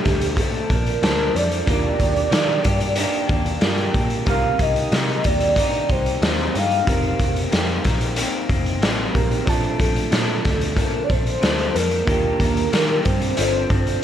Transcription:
Already playing: D4 F4 G4 C5 A5
0.05 D2 F3 A3 D4, kick, snare, closed hi-hat
0.21 closed hi-hat
0.37 A#2 F3 A3 D4 A4, kick, closed hi-hat
0.54 closed hi-hat
0.70 A#1 F3 D4 A#4, kick, closed hi-hat
0.86 closed hi-hat
1.01 D2 A#2 F3 D4 F4 C5 A5, snare, closed hi-hat
1.34 F2 F3 A3 D4 D5, closed hi-hat
1.51 closed hi-hat
1.66 D#2 D#3 A#3 D4 F4 G4, kick, closed hi-hat
1.71 A#4
1.98 D#2 A#3 D4 G4, kick, closed hi-hat
2.16 closed hi-hat
2.30 D#3 A#3 D4 G4, snare, closed hi-hat
2.64 G2 A#3 D4 G4, kick, closed hi-hat
2.80 closed hi-hat
2.95 D#3 A#3 D4 G4, closed hi-hat
3.13 closed hi-hat
3.28 D#2 A#3 D4 G4, kick, closed hi-hat
3.46 closed hi-hat
3.61 G2 D#3 A#3 D4 F4 G4 A#4, snare, closed hi-hat
3.78 closed hi-hat
3.93 A#2 A#3 D4 G4, kick, closed hi-hat
4.10 closed hi-hat
4.25 C2 C3 A#3 C4 D#4 G4, kick, closed hi-hat
4.29 A#4 F5
4.59 C2 A#3 D#4 G4 D#5, kick, closed hi-hat
4.76 closed hi-hat
4.92 C3 A#3 D#4 G4, snare, closed hi-hat
5.09 closed hi-hat
5.24 D#2 A#3 D#4 G4 D5, kick, closed hi-hat
5.40 closed hi-hat
5.56 C3 A#3 D#4 G4, kick, closed hi-hat
5.73 closed hi-hat
5.89 C2 A#3 D#4 G4 C5, kick, closed hi-hat
6.06 closed hi-hat
6.22 D#2 C3 A#3 D#4 G4, snare, closed hi-hat
6.38 closed hi-hat
6.54 G2 A#3 D#4 G4 F5, closed hi-hat
6.71 closed hi-hat
6.84 F1 F2 D#3 A#3 C4 D#4 G4, kick, closed hi-hat
6.89 A#4
7.04 closed hi-hat
7.20 F1 D#3 A#3 C4, kick, closed hi-hat
7.36 closed hi-hat
7.51 F2 D#3 A#3 C4, snare, closed hi-hat
7.69 closed hi-hat
7.84 A#1 D#3 A#3 C4, kick, snare, closed hi-hat
8.01 closed hi-hat
8.16 F2 D#3 A#3 C4, closed hi-hat
8.49 F1 D#3 A#3 C4, kick, closed hi-hat
8.66 closed hi-hat
8.81 A1 F2 D#3 A#3 C4, snare, closed hi-hat
9.13 A#1 D#3 A#3 C4 D#4 G4 A#4, kick, closed hi-hat
9.31 closed hi-hat
9.44 A#1 A#2 F3 A3 C4 D4 F4, kick, closed hi-hat
9.49 A5
9.64 closed hi-hat
9.79 A#1 F3 A3 D4 A4, kick, closed hi-hat
9.96 closed hi-hat
10.11 A#2 F3 A3 D4, snare, closed hi-hat
10.43 D2 F3 A3 D4, kick, snare, closed hi-hat
10.61 closed hi-hat
10.76 A#2 F3 A3 D4 A#4, kick, closed hi-hat
11.04 D5
11.09 A#1 F3 A3 D4 C5, kick, closed hi-hat
11.27 closed hi-hat
11.41 D2 A#2 F3 A3 D4, snare, closed hi-hat
11.59 closed hi-hat
11.74 F2 F3 D4 A#4, closed hi-hat
11.91 closed hi-hat
12.05 D#2 D#3 A#3 D4 F4 G4 A#4, kick, closed hi-hat
12.10 G4
12.40 D#2 A#3 D4 G4, kick, closed hi-hat
12.57 closed hi-hat
12.72 D#3 A#3 D4 G4, snare, closed hi-hat
13.04 G2 A#3 D4 G4 C5, kick, closed hi-hat
13.22 closed hi-hat
13.36 G1 G2 F3 C4 D4 F4, closed hi-hat
13.41 A4
13.70 G1 F3 C4 D4, kick, closed hi-hat
13.87 closed hi-hat

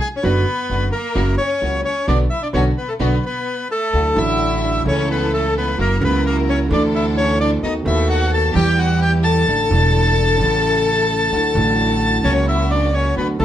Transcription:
0.01 G#5
0.16 C#4 C#5
0.23 F#1 F#2 D3 F#3 B3 D4 F#4 B4
0.69 F#1 F#2 D3 F#3 B3 D4 F#4
0.92 A#3 A#4
1.15 F#1 F#2 C#3 F#3 A#3 E4 F#4
1.38 C#4 C#5
1.61 C#2 C#3 F#3 A#3 E4 F#4
1.85 C#4 C#5
2.07 B1 D3 F#3 B3 D4 F#4 D5
2.30 E4 E5
2.42 D4 D5
2.53 B1 D3 F#3 B3 C#4 D4 F#4 C#5
2.78 B3 B4
2.88 A3 A4
3.00 B1 D3 F#3 B3 D4 F#4 B4
3.26 B3 B4
3.71 A3 A4
3.93 D2 D3 F#3 A3 D4 E4 F#4
4.14 A1 A2 D3 F#3 A3 D4 E4 F#4 E5
4.85 C#2 C#3 E3 A3 C#4 E4 A4 C#5
5.11 B3 B4
5.34 A3 A4
5.58 B3 B4
5.78 F#1 F#2 C#3 F#3 A#3 E4 F#4 A#4
6.00 C#2 C#3 F#3 A#3 B3 E4 F#4 A#4
6.04 B4
6.26 A#3 A#4
6.49 C#4 C#5
6.70 D2 D3 E3 A3 D4 E4 A4 D5
6.95 E4 E5
7.17 C#4 C#5
7.40 D4 D5
7.62 D#2 D#3 A3 B3 D#4 F#4 A4 D#5
7.84 D#2 D#3 A3 B3 D#4 E4 F#4 A4 E5
8.08 F#4 F#5
8.32 A4 A5
8.53 E2 E3 G3 B3 E4 G4 G5
8.79 F#4 F#5
9.00 G4 G5
9.22 A4 A5
9.47 A1 A2 D3 E3 A3 D4 E4 A4
9.69 E1 E2 D3 E3 A3 D4 E4 A4
10.38 A1 A2 C#3 E3 A3 C#4 E4 A4
11.32 D2 D3 F#3 A3 D4 E4 F#4
11.54 A1 A2 D3 F#3 A3 D4 E4 F#4
11.58 E4
12.23 C#2 C#3 F#3 A#3 C#4 F#4 C#5
12.47 E4 E5
12.70 D4 D5
12.92 C#4 C#5
13.16 D2 D3 F#3 B3 D4 F#4 B4
13.37 D2 D3 F#3 A3 B3 D4 F#4 A4
13.41 F#4

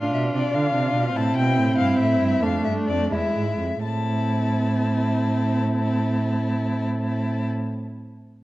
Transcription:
Already playing: A2 D4 F4 F5
0.13 B2 E5
0.34 C3 D5
0.54 D3 F4 F5
0.74 C3
0.95 B2
1.15 A2 C4 E4 A5
1.36 B2 G5
1.58 A2
1.78 G2 E4 F5
1.99 A2 E5
2.21 G2
2.42 F2 A3 D4 F5
2.65 G2 E5
2.87 F2 D5
3.11 E2 G#3 E4 E5
3.35 G#2
3.59 F2
3.84 A2 C4 E4 A5

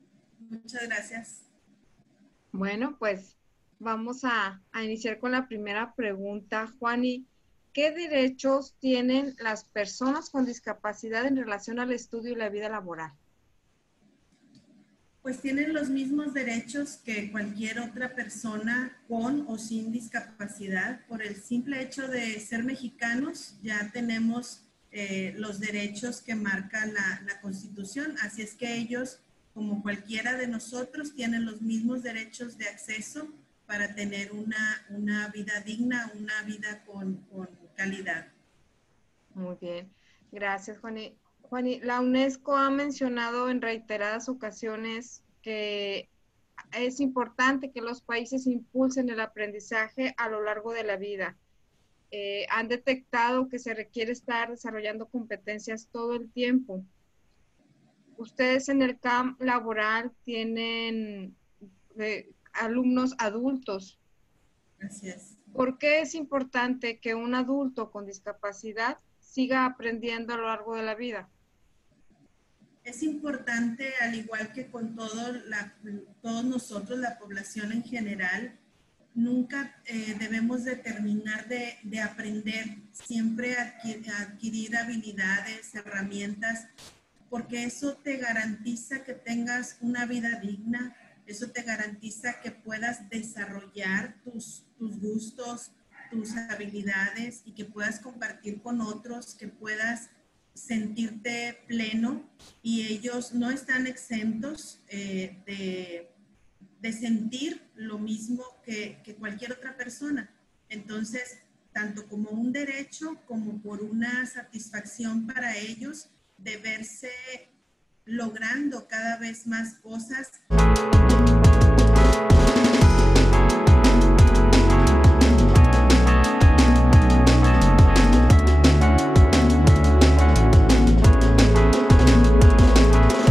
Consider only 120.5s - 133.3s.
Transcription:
Already playing: A1 A3 G#4 B4 C#5
120.57 A3 G#4 B4 E5, closed hi-hat
120.76 closed hi-hat
120.92 E1 A3 G#4 B4 C#5, kick, closed hi-hat
121.02 C#2
121.09 A1, snare, closed hi-hat
121.19 high conga
121.27 closed hi-hat
121.42 A3 G#4 B4, kick, closed hi-hat
121.47 C#5
121.53 A1, closed hi-hat
121.61 kick, closed hi-hat
121.78 snare, closed hi-hat
121.87 snare, closed hi-hat
121.93 A3 G#4 B4, snare, closed hi-hat
121.98 E5, snare, closed hi-hat
122.04 snare, closed hi-hat
122.09 snare, closed hi-hat
122.12 closed hi-hat
122.30 E1, kick, snare, closed hi-hat
122.34 A3 G#4, snare, closed hi-hat
122.39 B4 C#5, snare, closed hi-hat
122.42 snare, closed hi-hat
122.47 snare, closed hi-hat
122.55 snare, closed hi-hat, high conga
122.64 snare, closed hi-hat, high conga
122.72 snare
122.79 F#1 F#3 A3 B3 E4 G#4 A4, kick, closed hi-hat, crash
122.84 B4
122.90 closed hi-hat
122.98 snare, closed hi-hat
123.15 snare, closed hi-hat
123.24 snare
123.32 F#3 E4 G#4 A4 C#5, closed hi-hat
123.49 closed hi-hat
123.66 C#2 F#3 E4 G#4 A4 B4, kick, closed hi-hat
123.76 A1
123.84 F#1, snare, closed hi-hat
123.94 high conga
124.01 closed hi-hat
124.16 F#3 E4 G#4 A4, kick, closed hi-hat
124.21 B4
124.27 F#1, closed hi-hat
124.35 closed hi-hat
124.53 snare, closed hi-hat
124.62 snare
124.68 F#3 E4 G#4 A4, closed hi-hat
124.72 C#5
124.78 snare
124.87 C#2, closed hi-hat
125.04 kick, snare, closed hi-hat
125.21 snare, closed hi-hat
125.30 high conga
125.38 F#1, snare, closed hi-hat
125.47 snare
125.53 B1 B3 C#4 D#4 A4 C#5 D#5, kick, closed hi-hat
125.58 G#5
125.64 closed hi-hat
125.73 snare, closed hi-hat
125.90 snare, closed hi-hat
125.98 snare
126.06 B3 A4 C#5 D#5 A5, closed hi-hat
126.24 closed hi-hat
126.40 F#1 B3 A4 C#5 D#5 G#5, kick, closed hi-hat
126.50 D#2
126.58 B1, snare, closed hi-hat
126.68 high conga
126.75 closed hi-hat
126.90 B3 A4 C#5 D#5, kick, closed hi-hat
126.95 G#5
127.02 B1, closed hi-hat
127.10 closed hi-hat
127.27 snare, closed hi-hat
127.36 snare
127.42 B3 A4 C#5 D#5, closed hi-hat
127.47 A5
127.53 snare
127.61 F#1, closed hi-hat
127.78 kick, snare, closed hi-hat
127.85 B3 A4 C#5 D#5
127.90 G#5
127.96 snare, closed hi-hat
128.04 closed hi-hat, high conga
128.13 B1, snare, closed hi-hat
128.21 snare
128.28 D2 D3 C#4 E4 F#4, kick, closed hi-hat
128.32 E5
128.39 closed hi-hat
128.47 snare, closed hi-hat
128.64 snare, closed hi-hat
128.74 snare
128.80 D3 C#4 F#4 F#5, closed hi-hat
128.98 closed hi-hat
129.14 A1 D3 C#4 F#4 E5, kick, closed hi-hat
129.24 F#2
129.33 D2, snare, closed hi-hat
129.42 high conga
129.50 closed hi-hat
129.65 D3 C#4 F#4, kick, closed hi-hat
129.70 E5
129.75 D2, closed hi-hat
129.84 closed hi-hat
130.01 snare, closed hi-hat
130.11 snare
130.16 D3 C#4 F#4, closed hi-hat
130.21 F#5
130.27 snare
130.36 A1, closed hi-hat
130.53 kick, snare, closed hi-hat
130.69 snare, closed hi-hat
130.78 snare, high conga
130.87 A1 B3 G#4, snare, closed hi-hat
130.97 snare
131.02 A1 A3 G#4 B4, kick, closed hi-hat
131.07 C#5
131.13 closed hi-hat
131.21 snare, closed hi-hat
131.38 snare, closed hi-hat
131.47 snare
131.55 A3 G#4 B4 E5, snare, closed hi-hat
131.73 snare, closed hi-hat
131.82 snare
131.89 E1 A3 G#4 B4 C#5, kick, snare, closed hi-hat
131.99 C#2, snare, closed hi-hat
132.06 A1, snare, closed hi-hat
132.15 high conga
132.24 closed hi-hat
132.39 A3 G#4 B4, kick, snare, closed hi-hat
132.44 C#5
132.50 A1, closed hi-hat
132.58 kick, snare, closed hi-hat
132.62 snare, closed hi-hat
132.67 snare, closed hi-hat
132.76 snare, closed hi-hat
132.85 snare, closed hi-hat
132.90 A3 G#4 B4, closed hi-hat
132.95 E5
133.02 snare
133.09 snare, closed hi-hat
133.14 snare, closed hi-hat
133.19 snare, closed hi-hat
133.23 snare, closed hi-hat
133.27 E1, kick, snare, closed hi-hat

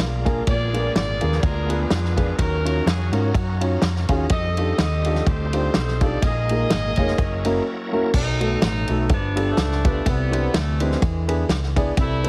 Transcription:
Already playing: G#3 A#3 D4 F4 A#4
0.00 B1 F5
0.25 A#3 D4 F4 G#4 A#4 G#5, kick, ride
0.46 A#1 A#2 G#3 B3 D4 F4 G#4 A#4 D5, kick, ride
0.73 B3 D4 F4 G#4 A#4, ride
0.93 G#1 F4 G#4 D5, snare, ride
1.21 D#2 B3 D4 F4 G#4 A#4, ride
1.32 snare
1.41 D2 D4 F4 A#4, kick, ride
1.69 B3 D4 F4 G#4 B4, ride
1.78 B3 D4 G#4
1.90 F2, snare, ride
2.05 snare
2.15 B3 D4 F4 G#4 B4, kick, ride
2.35 D#2 D#3 C#4 D#4 F#4 A4 A#4 F5, kick, ride
2.40 F#3
2.45 A#4
2.65 C#4 D#4 F4 F#4 A#4, ride
2.83 F2 G#4
2.87 snare, ride
3.11 G#2 A#3 C#4 D#4 F4 F#4 A#4, ride
3.34 F#2, kick, ride
3.61 C#4 D#4 F4 F#4 C#5, ride
3.82 F2, snare, ride
3.96 snare
4.09 D#2 C#4 D#4 F4 F#4 G#4, kick, ride
4.29 F2 G3 C4 D#4 F4 G4 A4 D#5, kick, ride
4.57 D4 D#4 F4 G4 A4, ride
4.78 D#2 G4 A4 D#5, snare, ride
5.04 D4 D#4 F4 G4 A4, ride
5.15 snare
5.26 D2 D#4 A4 C5, kick, ride
5.53 D4 D#4 F4 G4 C5, ride
5.74 B1, snare, ride
5.88 snare
6.01 D4 D#4 F4 G4 A4 D5, kick, ride
6.21 A#1 A#2 G#3 A#3 D#4 F4 G#4 D#5, kick, ride
6.27 A#4
6.49 A#3 D#4 F4 G#4 A#4, ride
6.70 G#1, snare, ride
6.96 F1 A#3 D#4 F4 G#4 C#5, kick, ride
7.08 snare
7.17 F#1 F#3 A#3 C#4 E4 A#4, kick, ride
7.45 A#3 C#4 E4 F#4 A#4, ride
7.92 A#3 C#4 E4 F#4 A#4
8.14 B1 B2 F#3 A3 D#4, kick, crash
8.40 A3 B3 D#4 F#4 A4, ride
8.62 A1 F#3 A3 D#4, snare, ride
8.88 B1 A3 B3 D#4 F#4 A4, ride
9.09 G1 G2 F3 B3 D4, kick, ride
9.35 B3 D4 F4 G4 A4, ride
9.48 F3 A3
9.57 C#2, snare, ride
9.72 snare
9.84 A3 B3 D4 F4 G4 B4, kick, ride
10.05 C2 C3 D3 E3 B3, kick, ride
10.31 C4 D4 E4 G4 B4, ride
10.54 D2 A3, snare, ride
10.80 B2 D3 G#3 C4 D4 E4 G4 B4, ride
10.92 snare
11.01 E2 E3, kick, ride
11.28 B3 D4 E4 G#4 B4, ride
11.49 C#2, snare, ride
11.63 snare
11.76 B3 D4 E4 G#4 D5, kick, ride
11.97 C2 C3 G3 A3 E4, kick, ride
12.23 C4 E4 G4 A4 B4, ride

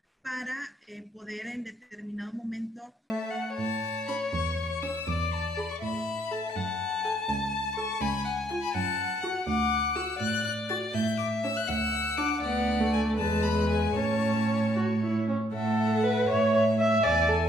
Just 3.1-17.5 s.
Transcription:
Already playing: A3 E5 A5
3.30 F#5
3.57 A2 C#5 A5
4.07 C#4 B5
4.33 E2 C#6
4.58 C#6
4.82 C#4 E6
5.07 E2 D5 D6
5.33 A5
5.57 G#4 B5
5.70 C#6
5.82 A2 E5 B5
6.31 A4 A5
6.55 F#2 F#5 A5
7.04 A4 G#5
7.28 C#2 A5
7.53 A5
7.75 A4 C#6
8.01 C#2 G#5 B5
8.25 F#5
8.49 F4 G#5
8.61 B5
8.73 F#2 F#5 A5
9.22 F#4 F#5
9.47 D2 F#5 D6
9.96 F#4 E6
10.19 A2 D5 F#6
10.44 F#6
10.69 F#4 A6
10.94 A2 E5 G6
11.18 D6
11.44 C#4 E6
11.56 F#6
11.68 D2 F#5 E6
12.17 D4 D6
12.42 D2 B3 D5 F#5
12.80 A3
12.93 G#5
13.18 E2 G#3 B4 A5
13.43 B5
13.69 G#5
13.96 A2 C#4 C#5 A5
14.76 F#4
15.02 E4
15.28 C#4
15.53 A2 A4 E5 F#5
15.79 E5
16.04 B4 E5
16.29 A2 C#5 E5
16.54 C#5 E5
16.79 E5
17.04 E2 D5 G#5
17.29 A4 G#5

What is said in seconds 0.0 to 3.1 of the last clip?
para eh, poder en determinado momento